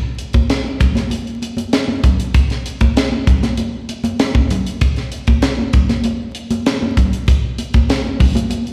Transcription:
0.19 closed hi-hat medium
0.33 kick medium
0.33 closed hi-hat soft
0.33 high conga medium
0.50 snare loud
0.50 closed hi-hat medium
0.50 muted conga soft
0.64 high conga medium
0.80 kick loud
0.80 closed hi-hat medium
0.80 low conga medium
0.95 snare soft
0.95 closed hi-hat soft
0.95 high conga medium
1.10 closed hi-hat medium
1.10 muted conga soft
1.10 high conga medium
1.27 closed hi-hat soft
1.42 closed hi-hat medium
1.42 muted conga soft
1.57 closed hi-hat medium
1.57 high conga medium
1.73 snare loud
1.73 closed hi-hat loud
1.73 muted conga soft
1.88 high conga medium
2.04 kick medium
2.04 closed hi-hat medium
2.04 muted conga soft
2.04 low conga loud
2.20 closed hi-hat medium
2.34 kick loud
2.34 closed hi-hat medium
2.34 muted conga soft
2.50 snare soft
2.50 closed hi-hat soft
2.66 closed hi-hat medium
2.81 kick medium
2.81 closed hi-hat soft
2.81 high conga medium
2.96 snare loud
2.96 closed hi-hat loud
2.96 muted conga soft
3.12 high conga medium
3.27 kick loud
3.27 closed hi-hat medium
3.27 low conga medium
3.43 snare soft
3.43 closed hi-hat soft
3.43 high conga medium
3.57 closed hi-hat medium
3.57 muted conga soft
3.57 high conga medium
3.89 closed hi-hat medium
3.89 muted conga soft
4.04 closed hi-hat medium
4.04 high conga medium
4.20 snare loud
4.20 closed hi-hat loud
4.20 muted conga soft
4.35 kick medium
4.35 high conga medium
4.50 closed hi-hat medium
4.50 muted conga soft
4.50 low conga loud
4.66 closed hi-hat medium
4.81 kick loud
4.81 closed hi-hat medium
4.81 muted conga soft
4.96 snare soft
4.96 closed hi-hat soft
5.12 closed hi-hat medium
5.27 kick medium
5.27 closed hi-hat soft
5.27 high conga medium
5.42 snare loud
5.42 closed hi-hat loud
5.58 high conga medium
5.73 kick loud
5.73 closed hi-hat medium
5.73 low conga medium
5.89 snare soft
5.89 closed hi-hat medium
5.89 high conga medium
6.04 closed hi-hat medium
6.04 muted conga soft
6.04 high conga medium
6.35 closed hi-hat medium
6.50 closed hi-hat medium
6.50 high conga medium
6.66 snare loud
6.66 closed hi-hat loud
6.66 muted conga soft
6.82 high conga medium
6.97 kick medium
6.97 closed hi-hat medium
6.97 muted conga soft
6.97 low conga medium
7.13 closed hi-hat medium
7.28 kick loud
7.28 closed hi-hat medium
7.28 muted conga soft
7.58 closed hi-hat medium
7.58 muted conga soft
7.74 kick medium
7.74 closed hi-hat soft
7.74 high conga medium
7.89 snare loud
7.89 closed hi-hat medium
7.89 muted conga soft
8.04 high conga medium
8.20 kick loud
8.20 open hi-hat medium
8.20 low conga medium
8.35 closed hi-hat medium
8.35 high conga medium
8.50 closed hi-hat medium
8.50 high conga medium
8.67 closed hi-hat soft

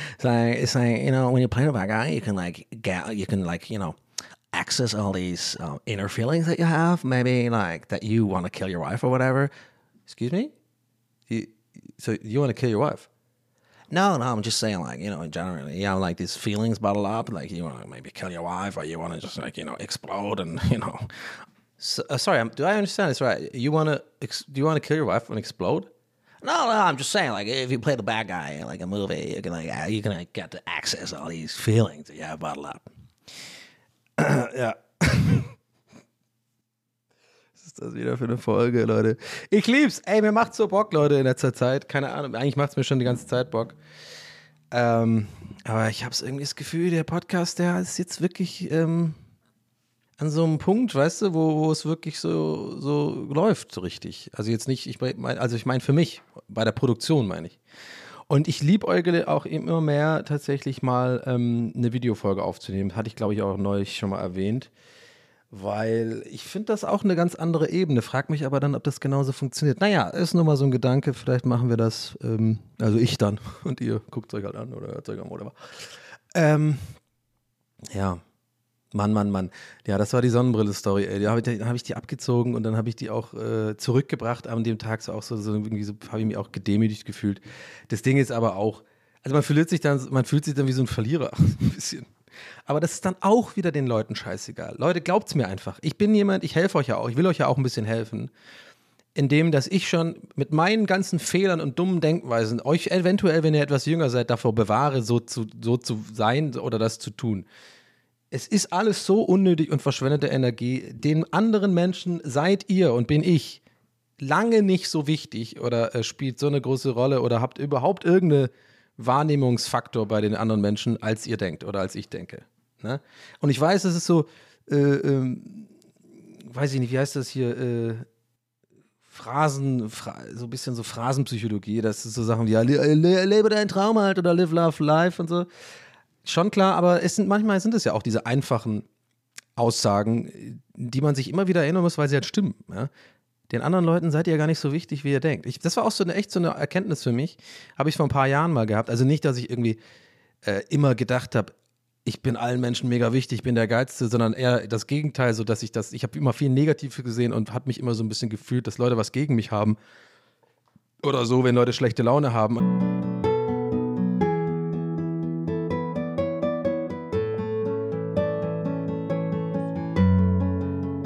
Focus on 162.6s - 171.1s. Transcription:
162.60 163.20 B2 medium
162.60 163.24 F#3 medium
162.60 162.79 A3 medium
162.60 162.79 D4 medium
162.60 163.20 B4 loud
162.80 163.01 A3 medium
162.80 163.21 D4 medium
163.02 163.25 A3 medium
163.24 164.19 B2 medium
163.24 164.17 A4 loud
163.48 163.71 B3 medium
163.72 164.17 B3 medium
163.72 164.17 D#4 medium
163.97 164.21 F#3 soft
164.21 167.11 E3 medium
164.21 165.42 G#4 medium
164.47 164.72 B3 soft
164.73 165.21 B3 soft
164.73 164.97 E4 medium
164.98 165.46 E4 soft
165.23 165.70 B3 soft
165.47 165.70 E4 soft
165.47 165.71 A4 medium
165.70 165.94 B3 soft
165.70 166.18 E4 soft
165.70 165.94 B4 medium
165.95 166.41 B3 soft
165.95 166.18 D5 medium
166.18 166.65 E4 medium
166.18 166.42 C#5 medium
166.42 166.64 B3 soft
166.42 166.64 D5 medium
166.65 167.10 B3 soft
166.65 166.88 E4 soft
166.65 166.90 C#5 medium
166.90 167.14 E4 soft
166.90 167.14 B4 medium
167.12 169.91 A2 medium
167.12 168.12 A4 medium
167.38 167.64 A3 medium
167.65 168.15 A3 soft
167.65 168.64 C#4 soft
167.92 168.41 E3 medium
168.17 168.64 A3 medium
168.17 169.06 D5 medium
168.42 169.09 E3 medium
168.65 168.87 A3 soft
168.65 169.53 C#4 medium
168.88 169.31 A3 medium
169.10 169.74 E3 medium
169.10 169.92 C#5 medium
169.32 169.53 A3 medium
169.54 169.92 A3 soft
169.54 169.93 C#4 medium
169.76 169.97 E3 medium
169.96 171.04 F#2 medium
169.96 170.99 B4 loud
170.18 170.39 A3 soft
170.40 170.82 A3 soft
170.40 171.05 C#4 soft
170.61 171.03 C#3 medium
170.83 171.05 A3 medium

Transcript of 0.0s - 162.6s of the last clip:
It's like, it's like, you know, when you play the bad guy, you can like, get, you can like, you know, access all these uh, inner feelings that you have, maybe like that you want to kill your wife or whatever. Excuse me? You, so you want to kill your wife? No, no, I'm just saying, like, you know, generally, you have like these feelings bottled up, like you want to maybe kill your wife or you want to just like, you know, explode and, you know. So, uh, sorry, do I understand this right? You want to, ex- do you want to kill your wife and explode? No, no, I'm just saying, like, if you play the bad guy in like a movie, you can like, uh, you can like, get to access all these feelings that you have bottled up. ja. Was ist das wieder für eine Folge, Leute? Ich lieb's. Ey, mir macht's so Bock, Leute, in letzter Zeit. Keine Ahnung, eigentlich macht's mir schon die ganze Zeit Bock. Ähm, aber ich hab's irgendwie das Gefühl, der Podcast, der ist jetzt wirklich ähm, an so einem Punkt, weißt du, wo, wo es wirklich so, so läuft, so richtig. Also jetzt nicht, ich mein, also ich meine für mich, bei der Produktion meine ich. Und ich liebäugle auch immer mehr tatsächlich mal ähm, eine Videofolge aufzunehmen. Hatte ich, glaube ich, auch neulich schon mal erwähnt. Weil ich finde das auch eine ganz andere Ebene. Frag mich aber dann, ob das genauso funktioniert. Naja, ist nur mal so ein Gedanke. Vielleicht machen wir das, ähm, also ich dann. Und ihr guckt euch halt an oder hört euch an, oder ähm, Ja, Mann, Mann, Mann. Ja, das war die Sonnenbrille-Story, ey. Da habe ich, hab ich, die abgezogen und dann habe ich die auch äh, zurückgebracht an dem Tag. So auch so, so irgendwie so, habe ich mich auch gedemütigt gefühlt. Das Ding ist aber auch, also man fühlt sich dann, man fühlt sich dann wie so ein Verlierer, ein bisschen. Aber das ist dann auch wieder den Leuten scheißegal. Leute, glaubt's mir einfach. Ich bin jemand, ich helfe euch ja auch, ich will euch ja auch ein bisschen helfen. Indem, dass ich schon mit meinen ganzen Fehlern und dummen Denkweisen euch eventuell, wenn ihr etwas jünger seid, davor bewahre, so zu, so zu sein oder das zu tun es ist alles so unnötig und verschwendete Energie. Den anderen Menschen seid ihr und bin ich lange nicht so wichtig oder äh, spielt so eine große Rolle oder habt überhaupt irgendeinen Wahrnehmungsfaktor bei den anderen Menschen, als ihr denkt oder als ich denke. Ne? Und ich weiß, es ist so, äh, ähm, weiß ich nicht, wie heißt das hier, äh, Phrasen, Phra so ein bisschen so Phrasenpsychologie, das ist so Sachen wie, ja, lebe deinen Traum halt oder live, love, life und so. Schon klar, aber es sind manchmal sind es ja auch diese einfachen Aussagen, die man sich immer wieder erinnern muss, weil sie halt stimmen. Ja? Den anderen Leuten seid ihr ja gar nicht so wichtig, wie ihr denkt. Ich, das war auch so eine echt so eine Erkenntnis für mich. Habe ich vor ein paar Jahren mal gehabt. Also nicht, dass ich irgendwie äh, immer gedacht habe, ich bin allen Menschen mega wichtig, ich bin der Geilste, sondern eher das Gegenteil, so dass ich das, ich habe immer viel Negatives gesehen und habe mich immer so ein bisschen gefühlt, dass Leute was gegen mich haben oder so, wenn Leute schlechte Laune haben.